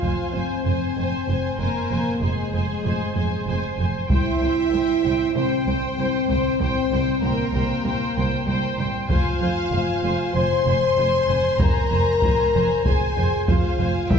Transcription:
Already playing: F4 F5
0.03 F1 F2 C5 G#5, taiko
0.33 F1 F2 C4 C5 G#5
0.64 F1 F2 C5 G#5
0.97 F1 F2 C5 G#5
1.28 F1 F2 C5 G#5
1.59 F1 F2 A#3 A#4 C5 G#5
1.90 F1 F2 C5 G#5
2.22 F1 F2 G#3 G#4 C5 G#5
2.53 F1 F2 C5 G#5
2.85 F1 F2 C5 G#5
3.16 F1 F2 C5 G#5
3.47 F1 F2 C5 G#5
3.78 F1 F2 C5 G#5
4.09 C2 E4 C5 E5 G5, taiko
4.40 C2 C5 G5
4.72 C2 C5 G5
5.04 C2 C5 G5
5.35 C2 C4 C5 G5
5.66 C2 C5 G5
5.98 C2 C5 G5
6.29 C2 C5 G5
6.60 C2 C4 C5 G5
6.92 C2 C5 G5
7.23 C2 A#3 A#4 C5 G5
7.54 C2 C5 G5
7.85 C2 C5 G5
8.16 C2 C5 G5
8.47 C2 C5 G5
8.78 C2 C5 G5
9.09 F1 F2 F4 C5 F5 G#5, taiko
9.41 F1 F2 C5 G#5
9.72 F1 F2 C5 G#5
10.03 F1 F2 C5 G#5
10.34 F1 F2 C5 G#5 C6
10.66 F1 F2 C5 G#5
10.97 F1 F2 C5 G#5
11.28 F1 F2 C5 G#5
11.59 F1 F2 A#4 C5 G#5 A#5, taiko
11.90 F1 F2 C5 G#5
12.22 F1 F2 C5 G#5, taiko
12.54 F1 F2 C5 G#5
12.85 F1 F2 G#4 C5 G#5, taiko
13.16 F1 F2 C5 G#5
13.48 F1 F2 F4 C5 F5 G#5, taiko
13.79 F1 F2 C5 G#5
14.09 C2 E4 C5 E5 G5, taiko

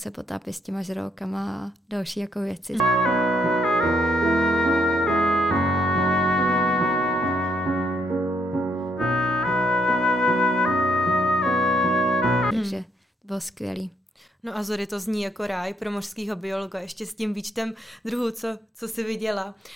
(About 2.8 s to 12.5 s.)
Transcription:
Already playing: B1 F#3 D#4 C#5
3.05 B3 D#4 B4
3.44 F#3 D#4
3.64 G#4
3.80 E2 A#4
4.22 G#3 E4
4.65 C#4 E4
5.07 G#3 E4 G#4
5.50 F#1 F#2 F#4
5.95 F#3 D#4
6.38 B3 D#4
6.81 F#3 D#4
7.23 F#2
7.66 F#3 C#4
8.10 A#3 C#4
8.53 F#3 C#4
8.99 B1 D#4
9.44 F#3 D#4 B4
9.88 B3 D#4
10.28 F#3 D#4
10.66 F#2 D#5
11.07 F#3 D#4
11.43 B3 D#4 C#5
11.84 F#3 D#4
12.22 B1 B4
12.43 G#4

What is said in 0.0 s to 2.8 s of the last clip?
se potápět s těma žralokama a další jako věci, mm.